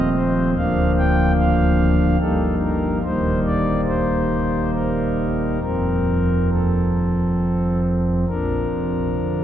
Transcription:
Already playing: D#1 D#2 F3 A3 C4
0.15 C5
0.57 D1 D2 F3 A#3 D4 F5
0.98 G5
1.38 F5
2.20 G1 G2 G3 A#3 D#4 A4
2.62 A#4
3.04 D#1 D#2 G3 A#3 D#4 C5
3.46 D5
3.88 C5
4.73 A#4
5.62 F1 F2 F3 C4 A#4
6.51 A4
8.28 A#1 A#2 F3 D4 A#4
8.70 C3
9.13 D3

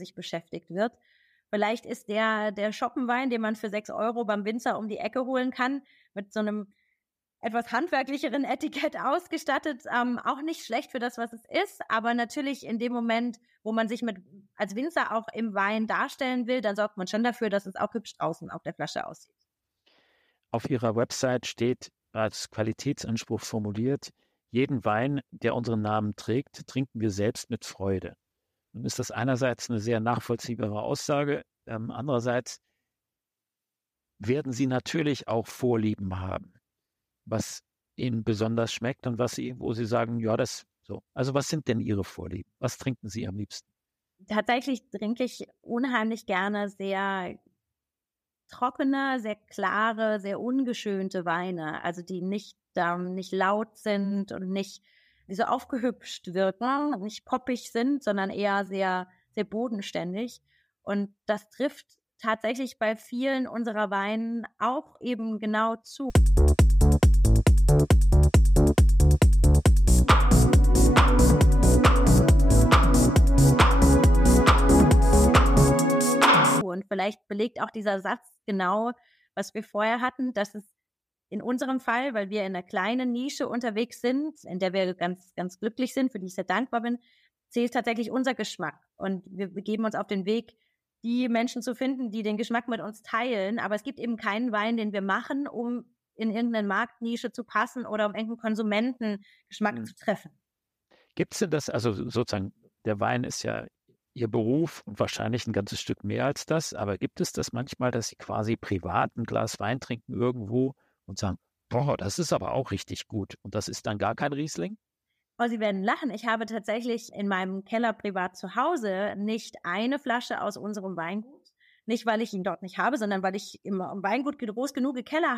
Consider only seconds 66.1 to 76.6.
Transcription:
66.15 kick, closed hi-hat
66.26 closed hi-hat
66.37 D2, closed hi-hat
66.48 closed hi-hat
66.59 kick, closed hi-hat
66.70 closed hi-hat
66.81 D2, closed hi-hat
66.92 closed hi-hat
67.03 kick, closed hi-hat
67.14 closed hi-hat
67.25 A1, closed hi-hat
67.36 closed hi-hat
67.47 kick, closed hi-hat
67.58 closed hi-hat
67.69 D2, closed hi-hat
67.79 closed hi-hat
67.90 kick, closed hi-hat
68.01 closed hi-hat
68.12 D2, closed hi-hat
68.23 closed hi-hat
68.34 kick, closed hi-hat
68.45 closed hi-hat
68.56 D2, closed hi-hat
68.67 closed hi-hat
68.78 kick, closed hi-hat
68.89 closed hi-hat
69.00 D2, closed hi-hat
69.11 closed hi-hat
69.22 kick, closed hi-hat
69.33 closed hi-hat
69.44 D2, closed hi-hat
69.55 closed hi-hat
69.66 D3 B3 C#4 F#4 B4, kick, closed hi-hat
69.77 closed hi-hat
69.87 B1, open hi-hat
69.98 closed hi-hat
70.09 kick, clap, closed hi-hat
70.20 closed hi-hat
70.31 B1, open hi-hat, mid tom
70.42 closed hi-hat
70.53 kick, closed hi-hat
70.64 closed hi-hat
70.75 A1, open hi-hat
70.86 closed hi-hat
70.97 kick, clap, closed hi-hat
71.08 closed hi-hat
71.19 B1, open hi-hat
71.30 closed hi-hat, mid tom
71.41 E4, kick, closed hi-hat
71.52 closed hi-hat
71.63 B1, open hi-hat
71.74 closed hi-hat
71.85 kick, clap, closed hi-hat
71.96 closed hi-hat
72.07 B1, open hi-hat, mid tom
72.18 closed hi-hat
72.28 kick, closed hi-hat
72.40 closed hi-hat
72.50 A1, open hi-hat
72.61 closed hi-hat
72.72 kick, clap, closed hi-hat
72.83 closed hi-hat, mid tom
72.94 B1, open hi-hat
73.05 closed hi-hat
73.16 E3 B3 G#4 B4, kick, closed hi-hat
73.27 closed hi-hat
73.38 C#2, open hi-hat
73.49 closed hi-hat
73.60 kick, clap, closed hi-hat
73.71 closed hi-hat
73.82 C#2, open hi-hat, mid tom
73.93 closed hi-hat
74.04 kick, closed hi-hat
74.15 closed hi-hat
74.25 B1, open hi-hat
74.36 closed hi-hat
74.47 kick, clap, closed hi-hat
74.58 closed hi-hat
74.69 C#2, open hi-hat
74.80 closed hi-hat, mid tom
74.91 C#5, kick, closed hi-hat
75.02 open hi-hat
75.13 C#2, open hi-hat
75.24 closed hi-hat
75.35 kick, clap, closed hi-hat
75.46 closed hi-hat
75.57 C#2, open hi-hat, mid tom
75.68 closed hi-hat
75.79 closed hi-hat
75.90 closed hi-hat
76.01 open hi-hat
76.12 closed hi-hat
76.23 clap, closed hi-hat
76.34 closed hi-hat, mid tom
76.45 open hi-hat
76.56 closed hi-hat

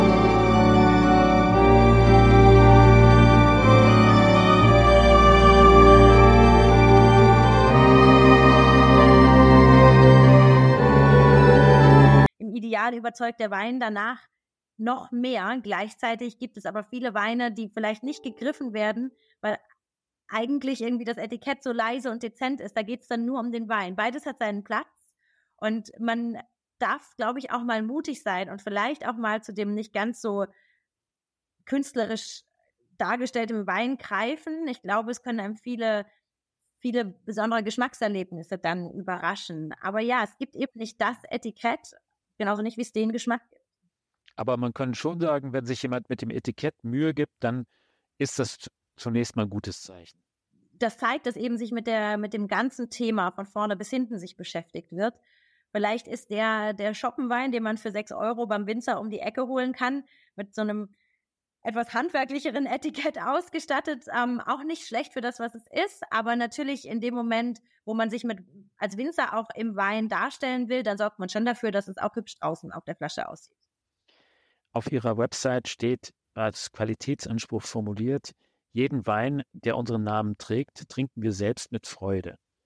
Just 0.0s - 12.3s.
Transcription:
Already playing: A1 A2 F#3 C4 D4 F#5 D6
0.00 G4 C5 G5 C6
0.28 D6
0.52 F#3 D4 F#4 F#5 F#6
0.77 A6
1.02 F#3 C4 F#6
1.28 D6
1.53 A#1 A#2 G3 A#3 D4 G4 G5 A#5 D6
1.79 D6
2.05 G3 C4 G6
2.29 D6
2.56 D4 A#5
2.81 D6
3.09 D5 G6
3.33 D6
3.59 A1 A2 F#3 C5 F#5 C6 D6
3.63 C4 D4
3.84 D#5 F#6
3.89 D#6
4.08 D5 A6
4.12 D4 D5 D6
4.36 D#5 D#6 F#6
4.60 A#1 A#2 G3 A#3 G4 D5 G5 D6
4.86 G6
5.10 G3 D6
5.15 A3
5.36 G6
5.62 D4 D6
5.67 A#3
5.88 G6
6.13 A4 D5 A5 D6
6.41 G6
6.67 G3 D4 G4 G5 D6
6.93 G6
7.18 G3 A3 D6
7.44 C5 C6 G6
7.70 C2 C3 A#3 G4 D#5 A#5 C6 D#6
7.98 C6
8.21 C4 D#6
8.50 G6
8.73 A#4 D#6
8.99 D5 C6 D6
9.24 G4 C5 A#5 C6
9.51 C6
9.75 A#4 D#6
10.02 G6
10.26 C4 D5 D6 D#6
10.53 C5 C6
10.78 C#2 C#3 G3 A3 F#4 G4 B4 G5 A5 B5
11.06 C#6
11.29 G3 E4 E6
11.57 G6
11.80 A3 E4 G4 A4 A5 E6
12.06 C#6

